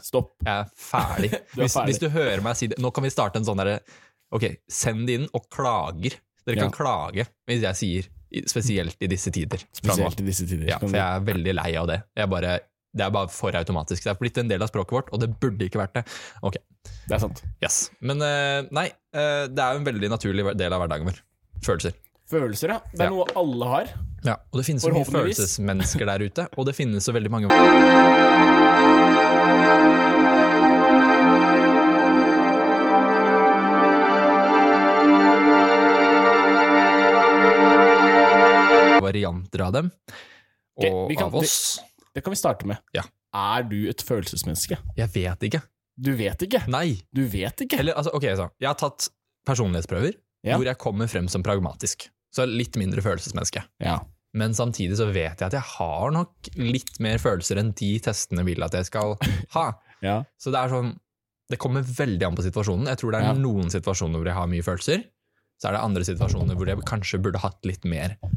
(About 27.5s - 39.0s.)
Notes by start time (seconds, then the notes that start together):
Already playing: F2 F3 C4 D#4 A4 G5
31.40 G2 G3 D4
31.66 A4
32.01 D4
33.16 F5
34.12 A#4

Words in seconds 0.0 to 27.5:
Stopp. Jeg er ferdig. Du er ferdig. hvis du hører meg si det Nå kan vi starte en sånn derre Ok, send det inn og klager. Dere Ja. kan klage hvis jeg sier spesielt i disse tider. Spesielt i disse tider. Ja, for jeg er veldig lei av det. Jeg bare, det er bare for automatisk. Det er blitt en del av språket vårt, og det burde ikke vært det. Ok, Det er sant. yes. Men eh, nei, eh, det er jo en veldig naturlig del av hverdagen vår. Følelser. Følelser, ja. Det er Ja. noe alle har. Ja, og det finnes så mye følelsesmennesker der ute, og det finnes så veldig mange